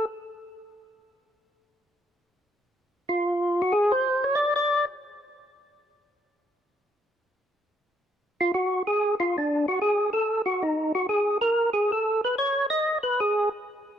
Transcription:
0, 0, Header, 1, 2, 480
1, 0, Start_track
1, 0, Tempo, 319659
1, 784, Time_signature, 4, 2, 24, 8
1, 20994, End_track
2, 0, Start_track
2, 0, Title_t, "Tonewheel organ"
2, 0, Program_c, 0, 16
2, 4639, Note_on_c, 0, 65, 68
2, 5431, Note_off_c, 0, 65, 0
2, 5436, Note_on_c, 0, 66, 70
2, 5591, Note_on_c, 0, 68, 90
2, 5608, Note_off_c, 0, 66, 0
2, 5881, Note_on_c, 0, 72, 93
2, 5892, Note_off_c, 0, 68, 0
2, 6365, Note_on_c, 0, 73, 93
2, 6375, Note_off_c, 0, 72, 0
2, 6534, Note_off_c, 0, 73, 0
2, 6537, Note_on_c, 0, 74, 104
2, 6815, Note_off_c, 0, 74, 0
2, 6844, Note_on_c, 0, 74, 92
2, 7288, Note_off_c, 0, 74, 0
2, 12623, Note_on_c, 0, 65, 78
2, 12790, Note_off_c, 0, 65, 0
2, 12829, Note_on_c, 0, 66, 73
2, 13253, Note_off_c, 0, 66, 0
2, 13322, Note_on_c, 0, 68, 85
2, 13740, Note_off_c, 0, 68, 0
2, 13813, Note_on_c, 0, 65, 67
2, 14065, Note_off_c, 0, 65, 0
2, 14082, Note_on_c, 0, 62, 58
2, 14508, Note_off_c, 0, 62, 0
2, 14538, Note_on_c, 0, 66, 84
2, 14707, Note_off_c, 0, 66, 0
2, 14738, Note_on_c, 0, 68, 82
2, 15168, Note_off_c, 0, 68, 0
2, 15212, Note_on_c, 0, 69, 76
2, 15645, Note_off_c, 0, 69, 0
2, 15702, Note_on_c, 0, 66, 76
2, 15955, Note_on_c, 0, 63, 60
2, 15969, Note_off_c, 0, 66, 0
2, 16403, Note_off_c, 0, 63, 0
2, 16441, Note_on_c, 0, 66, 81
2, 16618, Note_off_c, 0, 66, 0
2, 16653, Note_on_c, 0, 68, 76
2, 17085, Note_off_c, 0, 68, 0
2, 17139, Note_on_c, 0, 70, 84
2, 17568, Note_off_c, 0, 70, 0
2, 17620, Note_on_c, 0, 68, 72
2, 17889, Note_off_c, 0, 68, 0
2, 17902, Note_on_c, 0, 69, 76
2, 18337, Note_off_c, 0, 69, 0
2, 18386, Note_on_c, 0, 71, 82
2, 18552, Note_off_c, 0, 71, 0
2, 18595, Note_on_c, 0, 73, 84
2, 19017, Note_off_c, 0, 73, 0
2, 19072, Note_on_c, 0, 75, 91
2, 19496, Note_off_c, 0, 75, 0
2, 19568, Note_on_c, 0, 71, 79
2, 19824, Note_off_c, 0, 71, 0
2, 19826, Note_on_c, 0, 68, 80
2, 20260, Note_off_c, 0, 68, 0
2, 20994, End_track
0, 0, End_of_file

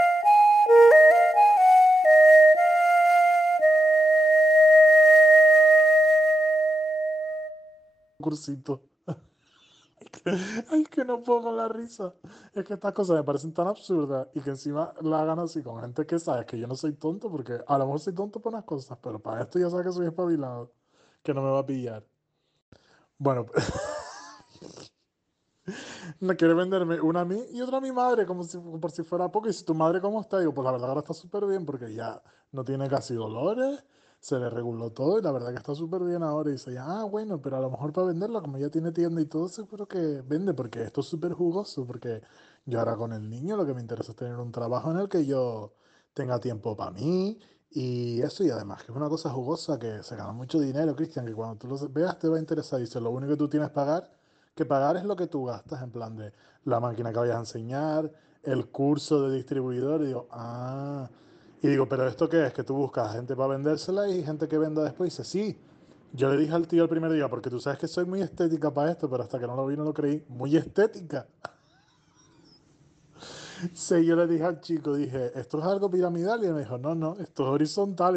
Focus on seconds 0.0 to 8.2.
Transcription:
0, 0, Header, 1, 2, 480
1, 0, Start_track
1, 0, Key_signature, -6, "minor"
1, 0, Tempo, 864553
1, 386, Time_signature, 3, 2, 24, 8
1, 877, Tempo, 988468
1, 1357, Tempo, 1036269
1, 3966, End_track
2, 0, Start_track
2, 0, Title_t, "Flute"
2, 0, Program_c, 0, 73
2, 0, Note_on_c, 0, 77, 90
2, 132, Note_off_c, 0, 77, 0
2, 135, Note_on_c, 0, 80, 71
2, 373, Note_off_c, 0, 80, 0
2, 376, Note_on_c, 0, 70, 82
2, 507, Note_on_c, 0, 75, 76
2, 516, Note_off_c, 0, 70, 0
2, 618, Note_on_c, 0, 77, 79
2, 626, Note_off_c, 0, 75, 0
2, 746, Note_off_c, 0, 77, 0
2, 751, Note_on_c, 0, 80, 78
2, 873, Note_on_c, 0, 78, 78
2, 881, Note_off_c, 0, 80, 0
2, 1105, Note_on_c, 0, 75, 74
2, 1112, Note_off_c, 0, 78, 0
2, 1349, Note_off_c, 0, 75, 0
2, 1352, Note_on_c, 0, 77, 79
2, 1836, Note_off_c, 0, 77, 0
2, 1838, Note_on_c, 0, 75, 79
2, 3627, Note_off_c, 0, 75, 0
2, 3966, End_track
0, 0, End_of_file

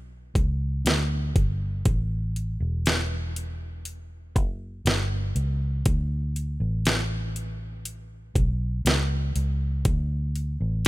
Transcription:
0, 0, Header, 1, 3, 480
1, 0, Start_track
1, 0, Key_signature, 2, "major"
1, 0, Tempo, 1000000
1, 890, Time_signature, 4, 2, 24, 8
1, 5222, End_track
2, 0, Start_track
2, 0, Title_t, "Fingered electric bass"
2, 0, Program_c, 0, 33
2, 0, Note_on_c, 0, 35, 82
2, 150, Note_off_c, 0, 35, 0
2, 168, Note_on_c, 0, 37, 80
2, 392, Note_off_c, 0, 37, 0
2, 408, Note_on_c, 0, 38, 83
2, 632, Note_off_c, 0, 38, 0
2, 651, Note_on_c, 0, 31, 76
2, 874, Note_off_c, 0, 31, 0
2, 890, Note_on_c, 0, 33, 96
2, 1231, Note_off_c, 0, 33, 0
2, 1250, Note_on_c, 0, 28, 80
2, 2090, Note_off_c, 0, 28, 0
2, 2090, Note_on_c, 0, 30, 88
2, 2313, Note_off_c, 0, 30, 0
2, 2329, Note_on_c, 0, 31, 79
2, 2553, Note_off_c, 0, 31, 0
2, 2570, Note_on_c, 0, 37, 82
2, 2793, Note_off_c, 0, 37, 0
2, 2812, Note_on_c, 0, 38, 97
2, 3152, Note_off_c, 0, 38, 0
2, 3168, Note_on_c, 0, 33, 79
2, 3990, Note_off_c, 0, 33, 0
2, 4009, Note_on_c, 0, 35, 87
2, 4233, Note_off_c, 0, 35, 0
2, 4248, Note_on_c, 0, 37, 91
2, 4472, Note_off_c, 0, 37, 0
2, 4491, Note_on_c, 0, 37, 87
2, 4714, Note_off_c, 0, 37, 0
2, 4729, Note_on_c, 0, 38, 105
2, 5070, Note_off_c, 0, 38, 0
2, 5090, Note_on_c, 0, 33, 83
2, 5222, Note_off_c, 0, 33, 0
2, 5222, End_track
3, 0, Start_track
3, 0, Title_t, "Drums"
3, 170, Note_on_c, 9, 36, 83
3, 172, Note_on_c, 9, 42, 64
3, 218, Note_off_c, 9, 36, 0
3, 220, Note_off_c, 9, 42, 0
3, 412, Note_on_c, 9, 42, 83
3, 418, Note_on_c, 9, 38, 94
3, 460, Note_off_c, 9, 42, 0
3, 466, Note_off_c, 9, 38, 0
3, 651, Note_on_c, 9, 36, 87
3, 652, Note_on_c, 9, 42, 75
3, 699, Note_off_c, 9, 36, 0
3, 700, Note_off_c, 9, 42, 0
3, 890, Note_on_c, 9, 42, 83
3, 891, Note_on_c, 9, 36, 99
3, 938, Note_off_c, 9, 42, 0
3, 939, Note_off_c, 9, 36, 0
3, 1134, Note_on_c, 9, 42, 65
3, 1182, Note_off_c, 9, 42, 0
3, 1372, Note_on_c, 9, 42, 80
3, 1378, Note_on_c, 9, 38, 102
3, 1420, Note_off_c, 9, 42, 0
3, 1426, Note_off_c, 9, 38, 0
3, 1615, Note_on_c, 9, 42, 68
3, 1663, Note_off_c, 9, 42, 0
3, 1850, Note_on_c, 9, 42, 87
3, 1898, Note_off_c, 9, 42, 0
3, 2092, Note_on_c, 9, 36, 88
3, 2094, Note_on_c, 9, 42, 66
3, 2140, Note_off_c, 9, 36, 0
3, 2142, Note_off_c, 9, 42, 0
3, 2332, Note_on_c, 9, 42, 82
3, 2338, Note_on_c, 9, 38, 97
3, 2380, Note_off_c, 9, 42, 0
3, 2386, Note_off_c, 9, 38, 0
3, 2572, Note_on_c, 9, 42, 65
3, 2620, Note_off_c, 9, 42, 0
3, 2811, Note_on_c, 9, 42, 83
3, 2812, Note_on_c, 9, 36, 95
3, 2859, Note_off_c, 9, 42, 0
3, 2860, Note_off_c, 9, 36, 0
3, 3053, Note_on_c, 9, 42, 64
3, 3101, Note_off_c, 9, 42, 0
3, 3290, Note_on_c, 9, 42, 90
3, 3296, Note_on_c, 9, 38, 103
3, 3338, Note_off_c, 9, 42, 0
3, 3344, Note_off_c, 9, 38, 0
3, 3533, Note_on_c, 9, 42, 68
3, 3581, Note_off_c, 9, 42, 0
3, 3770, Note_on_c, 9, 42, 82
3, 3818, Note_off_c, 9, 42, 0
3, 4010, Note_on_c, 9, 36, 89
3, 4013, Note_on_c, 9, 42, 65
3, 4058, Note_off_c, 9, 36, 0
3, 4061, Note_off_c, 9, 42, 0
3, 4252, Note_on_c, 9, 42, 93
3, 4258, Note_on_c, 9, 38, 95
3, 4300, Note_off_c, 9, 42, 0
3, 4306, Note_off_c, 9, 38, 0
3, 4491, Note_on_c, 9, 42, 78
3, 4539, Note_off_c, 9, 42, 0
3, 4728, Note_on_c, 9, 42, 82
3, 4729, Note_on_c, 9, 36, 102
3, 4776, Note_off_c, 9, 42, 0
3, 4777, Note_off_c, 9, 36, 0
3, 4971, Note_on_c, 9, 42, 60
3, 5019, Note_off_c, 9, 42, 0
3, 5207, Note_on_c, 9, 42, 81
3, 5222, Note_off_c, 9, 42, 0
3, 5222, End_track
0, 0, End_of_file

